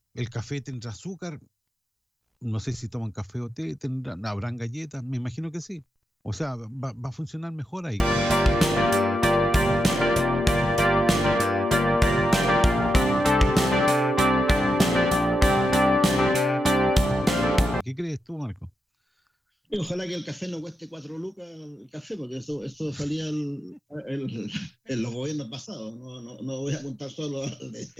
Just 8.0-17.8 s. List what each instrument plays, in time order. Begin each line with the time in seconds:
8.00 slap bass G1, synth keys A#3 F4 G4 D5, kick, crash
8.30 slap bass G1, synth keys A#3 F4 G4 D5, closed hi-hat
8.46 kick
8.61 slap bass G1, snare, closed hi-hat
8.76 synth keys A#3 F4 G4 D5
8.92 slap bass G2, closed hi-hat
9.23 slap bass G1, synth keys A#3 F4 G4 D5, closed hi-hat
9.54 slap bass G1, synth keys A#3 F4 G4 D5, kick, closed hi-hat
9.85 slap bass F1, snare, closed hi-hat
10.00 synth keys A#3 F4 G4 D5
10.16 slap bass F1, closed hi-hat
10.47 slap bass G1, synth keys A#3 F4 G4 D5, kick, closed hi-hat
10.78 slap bass G1, synth keys A#3 F4 G4 D5, closed hi-hat
11.09 slap bass G1, snare, closed hi-hat
11.24 synth keys A#3 F4 G4 D5
11.40 slap bass G2, closed hi-hat
11.71 slap bass G1, synth keys A#3 F4 G4 D5, closed hi-hat
12.02 slap bass G1, synth keys A#3 F4 G4 D5 A#5, kick, closed hi-hat
12.32 slap bass F1, synth keys G5, snare, closed hi-hat
12.48 synth keys A#3 F4 G4 D5
12.64 slap bass A#1, synth keys F5, kick, closed hi-hat
12.94 slap bass C2, synth keys C4 D4 G4 D5, kick, closed hi-hat
13.24 slap bass C2, synth keys C4 D4 G4 A4, closed hi-hat
13.41 kick
13.57 slap bass C2, snare, closed hi-hat
13.71 synth keys C4 D4 G4 D5
13.87 slap bass C3, closed hi-hat
14.18 slap bass C2, synth keys C4 D4 G4 D5, closed hi-hat
14.48 slap bass C2, synth keys C4 D4 G4 D5, kick, closed hi-hat
14.80 slap bass A#1, snare, closed hi-hat
14.95 synth keys C4 D4 G4 D5
15.11 slap bass A#1, closed hi-hat
15.41 slap bass C2, synth keys C4 D4 G4 D5, kick, closed hi-hat
15.72 slap bass C2, synth keys C4 D4 G4 D5, closed hi-hat
16.03 slap bass C2, snare, closed hi-hat
16.18 synth keys C4 D4 G4 D5
16.34 slap bass C3, closed hi-hat
16.65 slap bass C2, synth keys C4 D4 G4 D5, closed hi-hat
16.96 slap bass C2, kick, closed hi-hat
17.27 slap bass A#1, synth keys C5 F5, snare, closed hi-hat
17.43 synth keys A4 D5
17.58 slap bass A#1, kick, closed hi-hat
17.74 synth keys G4 C5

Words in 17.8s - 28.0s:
¿Qué crees tú, Marco? Ojalá que el café no cueste cuatro lucas el café, porque eso, esto salía en los gobiernos pasados. No, no, no, voy a apuntar solo al,